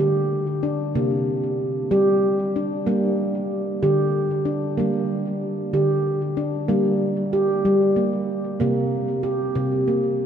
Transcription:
0.00 D3 G4
0.63 D4
0.95 C3 A#3
1.91 G3 G4
2.56 D4
2.87 G3 A#3
3.83 D3 G4
4.45 D4
4.77 G3 A#3
5.73 D3 G4
6.37 D4
6.68 G3 A#3
7.33 G4
7.65 G3
7.96 A#3
8.60 C3 A#3
9.23 G4
9.55 C3
9.88 A#3

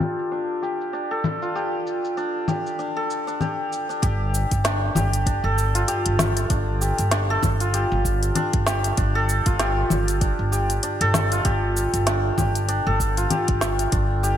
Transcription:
Already playing: D4 F4 G4 A4
0.00 low conga, shaker
0.19 shaker
0.32 D4, shaker
0.62 G4, shaker
0.81 shaker
0.93 D4, shaker
1.11 A4
1.24 low conga, shaker
1.42 F4, shaker
1.55 G4, shaker
1.87 shaker
2.05 shaker
2.17 D4, shaker
2.48 G4, low conga, shaker
2.67 shaker
2.79 D4, shaker
2.96 A4
3.10 shaker
3.27 D4, shaker
3.41 G4, low conga, shaker
3.72 shaker
3.89 D4, shaker
4.02 G1 G4, kick, closed hi-hat, shaker
4.34 shaker
4.51 G1, kick, closed hi-hat, shaker
4.64 D4, snare, closed hi-hat, shaker
4.95 G1 G4, low conga, shaker
5.13 closed hi-hat, shaker
5.26 D4, kick, closed hi-hat, shaker
5.44 G1 A4
5.58 shaker
5.75 F4, closed hi-hat, shaker
5.88 G4, closed hi-hat, shaker
6.06 G1, closed hi-hat
6.19 snare, low conga, shaker
6.37 closed hi-hat, shaker
6.50 G1 D4, kick, closed hi-hat, shaker
6.81 G4, shaker
6.98 G1, closed hi-hat, shaker
7.11 D4, snare, closed hi-hat, shaker
7.30 A4
7.43 G1, kick, low conga, shaker
7.60 F4, closed hi-hat, shaker
7.74 G4, closed hi-hat, shaker
7.92 G1
8.05 kick, shaker
8.23 closed hi-hat, shaker
8.36 D4, closed hi-hat, low conga, shaker
8.53 G1, kick, closed hi-hat
8.66 G4, snare, shaker
8.84 closed hi-hat, shaker
8.97 G1 D4, kick, closed hi-hat, shaker
9.15 A4
9.29 shaker
9.46 G1 F4, kick, closed hi-hat, shaker
9.59 G4, snare, closed hi-hat, shaker
9.90 G1, low conga, shaker
10.08 closed hi-hat, shaker
10.21 D4, kick, closed hi-hat, shaker
10.39 G1
10.52 G4, shaker
10.70 closed hi-hat, shaker
10.83 D4, closed hi-hat, shaker
11.01 G1 A4, closed hi-hat
11.14 snare, low conga, shaker
11.32 F4, closed hi-hat, shaker
11.45 G1 G4, kick, closed hi-hat, shaker
11.77 shaker
11.93 G1, closed hi-hat, shaker
12.06 D4, snare, closed hi-hat, shaker
12.38 G1 G4, kick, low conga, shaker
12.55 closed hi-hat, shaker
12.69 D4, closed hi-hat, shaker
12.87 G1 A4
13.00 kick, shaker
13.17 F4, closed hi-hat, shaker
13.30 G4, closed hi-hat, low conga, shaker
13.48 G1, kick, closed hi-hat
13.61 snare, shaker
13.79 closed hi-hat, shaker
13.92 G1 D4, kick, closed hi-hat, shaker
14.23 G4, shaker

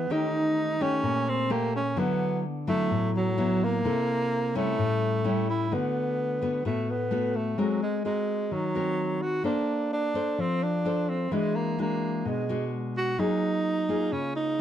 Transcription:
Already playing: B3
0.10 D#3 A3 C#4 D#4 G4
0.80 A3 C#4 G4
1.03 A#2
1.29 C4
1.50 A3 A#3 C#4 G4
1.76 C#4
1.96 D3 F#3 B3 E4
2.67 F#3 A3 B3 E4
2.91 A2
3.17 F#3
3.38 F#3 B3 E4
3.64 A#3
3.84 C3 A#3 E4 A4
4.55 G3 A3 C#4 E4
4.78 A2
5.24 G3 C#4 E4
5.50 E4
5.71 D3 A3 B3 F#4
6.42 A3 B3 F#4
6.65 A2 A3 B3 F#4
6.91 B3
7.11 A3 B3 F#4
7.36 A3
7.58 F#3 G#3 C4 F#4 A#4
7.83 G#3
8.05 G#3 C4 F#4 A#4
8.51 D#3 F#3
8.75 C4 F#4 A#4
9.22 F#4
9.43 A#3 D4 A4 C5
9.93 D4
10.14 D4 A4 C5
10.38 F3 C4
10.63 D4
10.85 D4 A4 C5
11.09 C4
11.31 E3 G#3 D4 F#4
11.56 A#3
11.79 G#3 A#3 D4 F#4
12.25 B2 G#3
12.49 G#3 D4 F#4
12.97 F#4
13.18 F#3 A#3 D#4 F4 G#4
13.89 A#3 F4 G#4
14.12 C#3 C#4
14.36 D#4

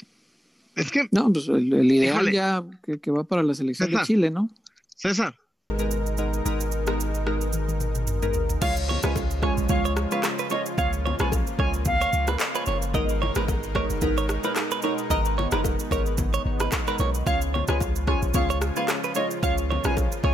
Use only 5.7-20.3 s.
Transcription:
Already playing: G#1 B2 G#3 D#4 A#4
5.79 G#3 B3 D#4 A#4, shaker
5.91 shaker
6.06 shaker
6.17 G#3 B3 D#4 A#4, shaker
6.33 shaker
6.45 G#1 G#3 B3 D#4 A#4, shaker
6.60 shaker
6.72 shaker
6.87 G#3 B3 D#4 A#4, cross-stick, shaker
7.00 shaker
7.14 shaker
7.26 G#3 B3 D#4 A#4, cross-stick
7.41 shaker
7.53 high tom, shaker
7.68 high tom, shaker
7.80 mid tom, shaker
7.95 mid tom, shaker
8.07 mid tom, shaker
8.22 G#3 B3 D#4 A#4, mid tom, shaker
8.33 floor tom, shaker
8.49 floor tom, shaker
8.61 C#2 C#3 F3 G#3 C#4 F4 C#5 F5, kick, crash, low conga, shaker
8.77 shaker
8.89 C#5, low bongo, low conga
9.03 C#2 G#3 C#4 F4 B4 C#5 G#5, cross-stick, low bongo, shaker
9.16 kick, high bongo, shaker
9.31 shaker
9.42 G#3 C#4 F4 C#5 G#5, kick, cross-stick, high bongo
9.57 B1, shaker
9.69 C#2 G#3 C#4 F4 C#5 F5, kick, low conga, shaker
9.85 C#5, shaker
9.97 cross-stick, shaker
10.11 G#3 C#4 F4 B4 C#5 F5, low bongo, shaker
10.23 cross-stick, clap, high bongo, shaker
10.39 B4, shaker
10.50 G#3 C#4 F4 C#5 D#5, high bongo, low bongo, shaker
10.66 shaker
10.78 C#2 G#3 A#3 C#4 F4 C#5 F5, kick, low conga, shaker
10.93 shaker
11.06 C#5, low bongo, low conga
11.19 B1 G#3 C#4 F4 B4 C#5 G#5, cross-stick, low bongo, shaker
11.32 kick, high bongo, shaker
11.47 shaker
11.59 C#2 G#3 C#4 F4 C#5 G#5, kick, high bongo
11.74 shaker
11.85 F5, kick, low conga, shaker
12.01 C#5, shaker
12.13 C#2, shaker
12.27 B4, cross-stick, low bongo, shaker
12.40 clap, high bongo, shaker
12.55 G#3 C#4 F4 B4 C#5, shaker
12.66 F#1 C#5, high bongo, low bongo, shaker
12.82 shaker
12.94 G#1 B2 G#3 B3 D#4 A#4 D#5, kick, low conga, shaker
13.09 shaker
13.22 C#5, low bongo, low conga
13.35 G#1 G#3 B3 D#4 A#4 B4, cross-stick, low bongo, shaker
13.48 kick, high bongo, shaker
13.63 shaker
13.75 G#3 B3 D#4 A#4 C#5, kick, cross-stick, high bongo
13.90 F#1, shaker
14.01 G#1 G#3 B3 D#4 A#4, kick, low conga, shaker
14.18 C#5, shaker
14.29 cross-stick, shaker
14.44 G#3 B3 D#4 A#4 B4, low bongo, shaker
14.56 cross-stick, clap, high bongo, shaker
14.71 B4, shaker
14.82 G#3 B3 D#4 A#4 C#5, high bongo, low bongo, shaker
14.98 shaker
15.10 G#1 G#3 B3 D#4 A#4 D#5, kick, low conga, shaker
15.25 shaker
15.38 C#5, low bongo, low conga
15.51 F#1 G#3 B3 D#4 A#4 B4, cross-stick, low bongo, shaker
15.64 kick, high bongo, shaker
15.79 shaker
15.91 G#1 G#3 B3 D#4 A#4 C#5, kick, high bongo, shaker
16.06 shaker
16.17 kick, low conga, shaker
16.34 C#5, shaker
16.45 G#1
16.60 B4, cross-stick, low bongo, shaker
16.72 kick, clap, high bongo, shaker
16.87 G#3 B3 D#4 A#4 B4, shaker
16.98 B1 C#5, high bongo, low bongo, shaker
17.14 shaker
17.26 C#2 C#3 F3 G#3 C#4 F4 C#5 F5, kick, low conga, shaker
17.41 shaker
17.54 C#5, low bongo, low conga
17.68 C#2 G#3 C#4 F4 B4 C#5 G#5, cross-stick, low bongo, shaker
17.80 kick, high bongo, shaker
17.96 shaker
18.07 G#3 C#4 F4 C#5 G#5, kick, cross-stick, high bongo
18.22 B1, shaker
18.34 C#2 G#3 C#4 F4 C#5 F5, kick, low conga, shaker
18.50 C#5, shaker
18.62 cross-stick, shaker
18.76 G#3 C#4 F4 B4 C#5 F5, low bongo, shaker
18.88 cross-stick, clap, high bongo, shaker
19.04 B4, shaker
19.15 G#3 C#4 F4 C#5 D#5, high bongo, low bongo, shaker
19.31 shaker
19.42 C#2 G#3 C#4 F4 A#4 C#5 F5, kick, low conga, shaker
19.58 shaker
19.71 C#5, low bongo, low conga
19.84 B1 G#3 C#4 F4 B4 C#5 G#5, cross-stick, low bongo, shaker
19.97 kick, high bongo, shaker
20.12 shaker
20.23 C#2 G#3 C#4 F4 C#5 G#5, kick, high bongo

